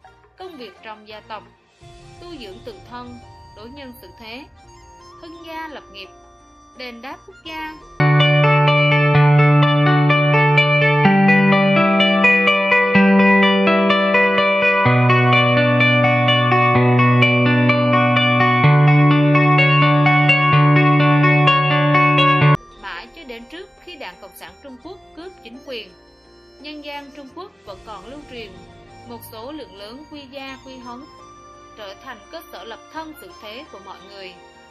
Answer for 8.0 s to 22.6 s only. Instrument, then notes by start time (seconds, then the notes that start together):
clean electric guitar
Already playing: D3 F#4 A4 D5
8.20 D5
8.44 A4
8.68 D5
8.92 A4
9.15 D3
9.39 A4
9.63 D5
9.86 F#4
10.10 D5
10.34 A4
10.58 D5
10.82 A4
11.05 G3
11.28 B4
11.52 D5
11.76 E4
12.00 D5
12.24 B4
12.47 D5
12.72 B4
12.95 G3
13.19 B4
13.43 D5
13.67 E4
13.90 D5
14.14 B4
14.38 D5
14.62 B4
14.86 B2
15.10 F#4
15.33 D5
15.57 D4
15.80 D5
16.04 F#4
16.28 D5
16.52 F#4
16.75 B2
16.99 F#4
17.22 D5
17.46 D4
17.69 D5
17.93 F#4
18.17 D5
18.40 F#4
18.64 D3
18.88 F#4
19.11 D4
19.35 F#4
19.58 C#5
19.82 D4
20.06 F#4
20.29 C#5
20.53 D3
20.76 F#4
21.00 D4
21.24 F#4
21.47 C#5
21.71 D4
21.94 F#4
22.18 C#5
22.41 D3